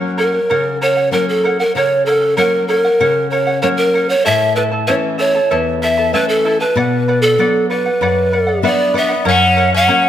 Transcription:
Already playing: F#3 A#3 C#4 A#4 C#5 F#5
0.17 A#4 C#5 F#5
0.33 C#5 F#5
0.50 C#3 A#4 C#5 F#5
0.81 A#4 C#5 F#5
0.96 C#5 F#5
1.11 F#3 A#3 C#4 A#4 C#5 F#5
1.29 A4
1.44 A#4 C#5 F#5
1.59 A#4 C#5 F#5
1.75 C#3 A#4 C#5 F#5
2.06 A4 A#4 C#5 F#5
2.21 C#5 F#5
2.37 F#3 A#3 C#4 A#4 C#5 F#5
2.68 A#4 C#5 F#5
2.84 C#5 F#5
3.00 C#3 A#4 C#5 F#5
3.30 A#4 C#5 F#5
3.47 C#5 F#5
3.62 F#3 A#3 C#4 A#4 C#5 F#5
3.77 A#4
3.94 A#4 C#5 F#5
4.09 C#5 F#5
4.25 A2 E4 A4 C#5 E5 A5
4.56 E4 A4 B4 E5 A5
4.72 E4 A4 A5
4.87 E3 A3 C#4 E4 A4 C#5 E5 A5
5.18 E4 A4 C#5 E5 A5
5.35 E4 A4 A5
5.51 E2 E4 A4 C#5 E5 A5
5.82 E4 A4 E5 A5
5.98 E4 A4 A5
6.13 E3 A3 C#4 E4 A4 B4 C#5 E5 A5
6.29 A4
6.45 E4 A4 E5 A5
6.60 E4 A4 B4 A5
6.76 B2 B4 D5 F#5
7.08 B4 D5 F#5
7.22 A4 D5 F#5
7.38 F#3 B3 D4 B4 D5 F#5
7.70 B4 D5 F#5
7.86 D5 F#5
8.01 F#2 B4 D5 F#5
8.32 B4 D5 F#5
8.47 D5 F#5
8.62 F#3 B3 D4 B4 D5 E5 F#5
8.66 D5
8.94 B3 B4 D5 E5 F#5
9.09 D5 F#5
9.25 F#2 C#4 A#4 C#5 F#5
9.56 A#4 C#5 F#5
9.73 C#4 C#5 F#5
9.88 F#3 A#3 C#4 A#4 C#5 F#5

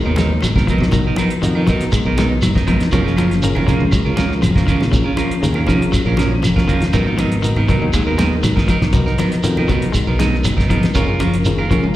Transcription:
Already playing: G#3 B3 D#4 F#4 A#4
0.05 D#2 B3 D#4 A#4
0.16 F#3 G#3 B3 D#4 A#4, snare, closed hi-hat, high conga, shekere
0.41 G#1 F#3, closed hi-hat, high conga, claves, shekere
0.45 snare
0.56 B3 D#4 A#4, kick, snare
0.67 F3 F#3 B3 D#4 A#4, kick, closed hi-hat, claves, shekere
0.78 B1, snare, high conga
0.92 F#3 B3 D#4 F#4 A#4, kick, closed hi-hat, high conga, low conga, shekere
1.07 B3 D#4 A#4
1.16 F3 F#3 B3 D#4 A#4, closed hi-hat, high conga, claves, shekere
1.30 closed hi-hat
1.42 F2 D#3 B3 D#4 F#4 A#4, closed hi-hat, shekere
1.55 B3 D#4 A#4, claves
1.67 F#3 B3 D#4 F#4 A#4, kick, snare, closed hi-hat, high conga, low conga, shekere
1.81 snare, closed hi-hat
1.92 G#3, muted fingered electric bass stroke, kick, closed hi-hat, high conga, claves, shekere
2.05 B1 B3 D#4 A#4
2.17 F#3 G#3 B3 D#4 A#4, snare, closed hi-hat, high conga, shekere
2.42 F#1 F#3, closed hi-hat, high conga, claves, shekere
2.55 B3 D#4 A#4, kick, snare, high conga
2.67 G#1 F3 F#3 B3 D#4 A#4, kick, closed hi-hat, claves, shekere
2.80 snare, closed hi-hat, high conga
2.92 F#1 F3 F#3 C#4 F4 G#4 A#4, kick, snare, closed hi-hat, high conga, low conga, shekere
3.04 C#4 F4 A#4, snare
3.16 F3 C#4 F4 A#4, closed hi-hat, high conga, claves, shekere
3.31 snare, closed hi-hat
3.42 D#3 C#4 F4 G#4 A#4, closed hi-hat, high conga, shekere
3.55 F#1 C#4 F4 A#4, low conga, claves
3.67 F3 C#4 F4 G#4 A#4, kick, snare, closed hi-hat, high conga, low conga, shekere
3.81 C#2
3.91 C#2 F#3, kick, closed hi-hat, claves, shekere
4.05 C#2 C#4 F4 A#4
4.16 F3 F#3 C#4 F4 A#4, snare, closed hi-hat, high conga, shekere
4.32 snare
4.42 F#1 F3, closed hi-hat, high conga, claves, shekere
4.56 C#4 F4 A#4, kick, snare
4.67 D#3 F3 C#4 F4 A#4, kick, closed hi-hat, claves, shekere
4.80 A#1, snare, high conga
4.92 F#3 C#4 F4 G#4 A#4, kick, closed hi-hat, high conga, low conga, shekere
5.04 C#4 F4 A#4
5.17 F3 C#4 F4 A#4, closed hi-hat, high conga, claves, shekere
5.31 closed hi-hat
5.42 D#2 D#3 C#4 F4 G#4 A#4, closed hi-hat, high conga, shekere
5.54 C#4 F4 A#4, low conga, claves
5.67 F3 C#4 F4 G#4 A#4, kick, closed hi-hat, low conga, shekere
5.82 closed hi-hat
5.91 F#3, muted fingered electric bass stroke, kick, closed hi-hat, high conga, claves, shekere
6.06 A#1 C#4 F4 A#4
6.17 F3 F#3 C#4 A#4, snare, closed hi-hat, high conga, shekere
6.43 F1 F3, snare, closed hi-hat, high conga, claves, shekere
6.56 C#4 F4 A#4, kick, snare
6.68 F#1 D#3 F3 C#4 F4 A#4, kick, closed hi-hat, claves, shekere
6.81 snare, closed hi-hat, high conga
6.93 G#1 F#3 B3 D#4 F#4 A#4, kick, closed hi-hat, high conga, low conga, shekere
7.06 B3 D#4 A#4
7.18 F3 F#3 B3 D#4 A#4, closed hi-hat, high conga, claves, shekere
7.32 closed hi-hat
7.42 D#3 B3 D#4 F#4 A#4, closed hi-hat, shekere
7.56 G#1 B3 D#4 A#4, low conga, claves
7.68 F#3 B3 D#4 F#4 A#4, kick, closed hi-hat, low conga, shekere
7.82 D#2
7.93 D#2 G#3, kick, closed hi-hat, claves, shekere
8.07 D#2 B3 D#4 A#4
8.18 F#3 G#3 B3 D#4 A#4, snare, closed hi-hat, high conga, shekere
8.43 G#1 F#3, closed hi-hat, high conga, claves, shekere
8.56 B3 D#4 A#4, kick, snare, high conga
8.68 F3 F#3 D#4 A#4, kick, closed hi-hat, claves, shekere
8.82 B1, snare, high conga
8.93 F#3 B3 D#4 F#4 A#4, kick, snare, closed hi-hat, high conga, low conga, shekere
9.06 D#4 A#4, snare
9.18 F3 F#3 B3 D#4 A#4, snare, closed hi-hat, high conga, claves, shekere
9.32 snare, closed hi-hat
9.43 F2 D#3 B3 D#4 F#4 A#4, closed hi-hat, shekere
9.57 B3 D#4 A#4, low conga, claves
9.68 F#3 B3 D#4 F#4 A#4, kick, closed hi-hat, high conga, low conga, shekere
9.82 closed hi-hat
9.92 G#3, muted fingered electric bass stroke, kick, closed hi-hat, claves, shekere
10.07 B1 B3 D#4 A#4
10.19 F#3 G#3 B3 D#4 A#4, snare, closed hi-hat, high conga, shekere
10.34 snare
10.44 F#1 F#3, closed hi-hat, high conga, claves, shekere
10.57 B3 D#4 A#4, kick, snare
10.69 G#1 F3 F#3 B3 D#4 A#4, kick, closed hi-hat, claves, shekere
10.83 snare, closed hi-hat, high conga
10.94 F#1 F#3 C#4 F4 G#4 A#4, kick, closed hi-hat, high conga, low conga, shekere
11.08 F4 A#4
11.19 F3 C#4 F4 A#4, closed hi-hat, high conga, claves, shekere
11.34 closed hi-hat
11.45 D#3 C#4 F4 G#4 A#4, closed hi-hat, shekere
11.58 F#1 F4 A#4, claves
11.70 F3 C#4 F4 G#4 A#4, kick, closed hi-hat, low conga, shekere
11.84 C#2

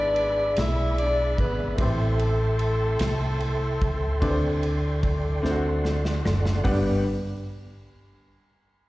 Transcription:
Already playing: G#1 G#2 G#3 B3 D4 E4 G#4 B4 D5 E5 B5
0.16 ride bell
0.56 B1 E4 E5, snare, ride bell
0.98 D4 D5, ride bell
1.38 G#1 B3 B4, kick, ride bell
1.75 A1 A2 A3 C4 E4, kick, ride bell
1.79 A3 G4 A4 C5 G5 C6
2.19 ride bell
2.59 ride bell
2.99 C2, snare, ride bell
3.40 ride bell
3.81 C#2, kick, ride bell
4.20 D2 D3 A3 C4 D4 G4 B4 D5 G5, kick, ride bell
4.29 C5
4.63 ride bell
5.03 kick, ride bell
5.42 D2 D3 A3 C4 D4 E4 A4 C5 D5 F#5, snare
5.50 F#4
5.85 snare
6.05 snare
6.25 F#1, snare
6.46 snare
6.64 G1 G2 G3 B3 D4 G4 B4 D5 F#5, kick, open hi-hat

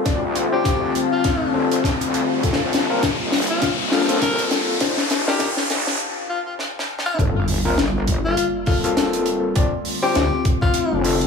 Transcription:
Already playing: F4 G4 C5 F5 A5, riser
0.05 D2 D3 A3 C4 D4 F4 D5, kick, snare, closed hi-hat
0.35 cross-stick, closed hi-hat
0.52 C4 D4 F4 G4 C5
0.64 kick, snare, closed hi-hat
0.95 closed hi-hat
1.12 F4
1.24 kick, snare, closed hi-hat
1.54 F1 C4 D4 F4 A4
1.71 closed hi-hat
1.84 C2, kick, snare, closed hi-hat
2.01 D2, cross-stick, closed hi-hat
2.14 closed hi-hat
2.43 G1 G3 A#3 C4 F4 A4, kick, closed hi-hat
2.53 snare
2.61 C2
2.73 snare, closed hi-hat
2.90 G1 A#3 C4 F4 A#4
3.03 kick, snare, closed hi-hat
3.32 G1, snare, closed hi-hat
3.35 closed hi-hat
3.38 closed hi-hat
3.41 closed hi-hat
3.47 F4, closed hi-hat
3.62 kick, snare, closed hi-hat
3.80 F1
3.92 A#3 C4 F4 A4, snare
3.97 snare
4.01 snare
4.08 G1 A#3 C4 F4 A4, snare, closed hi-hat
4.11 snare
4.17 snare
4.22 A#4, kick, snare, closed hi-hat
4.39 closed hi-hat
4.51 snare, closed hi-hat
4.80 D#1 D#3 D4 D#4 F4 G4 C5, kick, snare, closed hi-hat
4.97 snare
5.10 snare, closed hi-hat
5.27 D4 D#4 F4 G4 A#4, snare
5.39 kick, snare, closed hi-hat
5.57 snare
5.70 A#1, snare, closed hi-hat
5.87 snare
6.29 F4
6.46 F4
6.59 snare
6.79 snare
6.99 snare
7.06 F4
7.18 G1 G3 A#3 C4 F4 A4, kick, closed hi-hat, sub drop
7.48 open hi-hat
7.65 A#3 C4 F4 A#4
7.78 G1, snare, closed hi-hat
8.07 kick, closed hi-hat
8.25 F4
8.37 closed hi-hat
8.66 A#3 C4 F4 A4, kick, open hi-hat
8.84 A#3 C4 F4 A4, closed hi-hat
8.97 snare, closed hi-hat
9.13 cross-stick, closed hi-hat
9.26 closed hi-hat
9.56 D3 A3 C4 D4 F4 D5, kick, closed hi-hat
9.85 open hi-hat
10.02 C4 D4 F4 G4 C5, cross-stick
10.15 D2, snare, closed hi-hat
10.45 kick, closed hi-hat
10.62 F4, kick
10.74 cross-stick, closed hi-hat
10.92 F1
11.04 C4 D4 F4 A4, open hi-hat
11.21 closed hi-hat

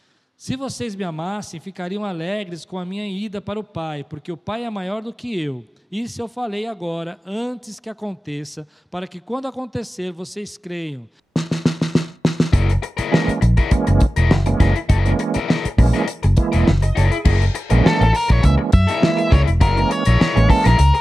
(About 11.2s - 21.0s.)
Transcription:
11.36 snare
11.51 snare
11.66 snare
11.81 snare
11.95 snare
12.25 snare
12.40 snare
12.53 F#1 E4 G#4 A#4, kick, closed hi-hat
12.70 closed hi-hat
12.82 muted overdriven electric guitar stroke, closed hi-hat
12.97 E4 G#4 A#4, muted fingered electric bass stroke, closed hi-hat
13.12 E3 G#3 A#3 C#4 E4 G#4 A#4, snare
13.28 muted fingered electric bass stroke, closed hi-hat
13.41 A#1, muted overdriven electric guitar stroke, closed hi-hat
13.57 E4 G#4 A#4, kick, closed hi-hat
13.71 E3 G#3 A#3 C#4, muted overdriven electric guitar stroke, kick, closed hi-hat
13.87 F#1, muted overdriven electric guitar stroke, closed hi-hat
14.00 kick, closed hi-hat
14.16 E1 E4 G#4 A#4, closed hi-hat
14.31 F#1, snare
14.46 E3 G#3 A#3 C#4, muted overdriven electric guitar stroke, closed hi-hat
14.60 F#1 E4 G#4 A#4, kick, snare, closed hi-hat
14.76 muted overdriven electric guitar stroke, closed hi-hat
14.89 F#1 E4 G#4 A#4, kick, closed hi-hat
15.05 E3 G#3 A#3 C#4, closed hi-hat
15.19 muted overdriven electric guitar stroke, closed hi-hat
15.34 E4 G#4 A#4, muted fingered electric bass stroke, closed hi-hat
15.48 E4 G#4 A#4, snare
15.65 muted fingered electric bass stroke, closed hi-hat
15.78 A#1 E3 G#3 A#3 C#4, muted overdriven electric guitar stroke, kick, open hi-hat
15.94 E4 G#4 A#4, closed hi-hat
16.07 muted overdriven electric guitar stroke, closed hi-hat
16.23 F#1, muted overdriven electric guitar stroke, closed hi-hat
16.37 E3 G#3 A#3 E4, kick, closed hi-hat
16.52 E1 E4 G#4 A#4, closed hi-hat
16.68 F#1, snare
16.82 D#5, muted overdriven electric guitar stroke, closed hi-hat
16.95 F#1 E4 G#4 A#4 C#5, closed hi-hat
17.11 G#4, muted overdriven electric guitar stroke, closed hi-hat
17.25 F#1 E4 G#4 A#4, kick, crash
17.42 closed hi-hat
17.55 muted overdriven electric guitar stroke, closed hi-hat
17.70 A#1 E3 G#3 A#3 C#4 E4 G#4 A#4, closed hi-hat
17.84 E4 G#4 A4 A#4, muted fingered electric bass stroke, snare
18.01 A1, closed hi-hat
18.13 A#4, muted overdriven electric guitar stroke, open hi-hat
18.28 A#1 E4 G#4 A#4 C#5, kick, closed hi-hat
18.42 C#2 E3 G#3 A#3 C#4 E5, muted overdriven electric guitar stroke, kick, closed hi-hat
18.58 muted overdriven electric guitar stroke
18.72 F#2 E5, kick, closed hi-hat
18.87 E4 G#4 A#4, closed hi-hat
19.02 E3 G#3 A#3 E4, snare
19.17 muted overdriven electric guitar stroke, closed hi-hat
19.31 C#2 E4 G#4 A#4 C#5, kick, closed hi-hat
19.47 E1, muted overdriven electric guitar stroke, closed hi-hat
19.61 F#1 E4 G#4 A#4, kick, closed hi-hat
19.77 E3 G#3 A#3 C#4, closed hi-hat
19.90 C#5, muted overdriven electric guitar stroke, closed hi-hat
20.05 A#1 E4 G#4 A#4, closed hi-hat
20.20 E4 G#4 A#4, snare
20.35 A1 E3 G#3 A#3 C#4, closed hi-hat
20.49 A4, muted overdriven electric guitar stroke, kick, open hi-hat
20.64 A#1 E4 G#4 A#4, closed hi-hat
20.78 C#2, muted overdriven electric guitar stroke, closed hi-hat
20.94 muted overdriven electric guitar stroke, closed hi-hat

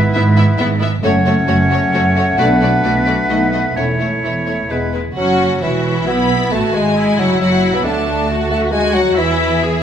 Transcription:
Already playing: B3 E4 B4 E5
0.14 G#1 G#2 B3 E4 E5
0.36 B3 E4 E5
0.58 G#1 G#2 B3 E4 E5
0.80 B3 E4 E5
1.02 F#1 F#2 A3 C#4 F#4 C#5 F#5
1.26 A3 F#4 C#5
1.48 F#1 F#2 A3 F#4 C#5
1.70 A3 F#4 C#5
1.92 F#1 F#2 A3 F#4 C#5
2.15 A3 F#4 C#5
2.37 B1 B2 A3 D4 F#4 B4 D5
2.61 A3 F#4 D5
2.83 B1 B2 A3 F#4 D5
3.07 A3 F#4 D5
3.28 B1 B2 A3 D#4 F#4 D#5
3.53 A3 F#4 D#5
3.76 E1 E2 A3 C#4 E4 C#5 E5
3.99 A3 E4 C#5
4.23 E1 E2 A3 E4 C#5
4.47 A3 E4 C#5
4.69 E1 E2 G#3 B3 E4 B4
4.93 G#3 E4 B4
5.16 F#1 F#3 C#4 F#4 F#5
5.62 E1 E3 E4 F#4 E5
6.07 B1 B3 E4 B5
6.52 A1 A3 F#4 A5
6.74 G#1 G#3 G#5
6.97 E4
7.18 F#1 F#3 F#4 F#5
7.40 F#1 F#3 F#4 F#5
7.74 B1 B3 B5
7.85 D2 A3 D4 F#4 A5
8.30 F#4
8.51 A3 A5
8.72 G#3 F#4 G#5
8.95 F#3 F#5
9.17 E2 E3 E4 G#4 E5
9.63 G#4

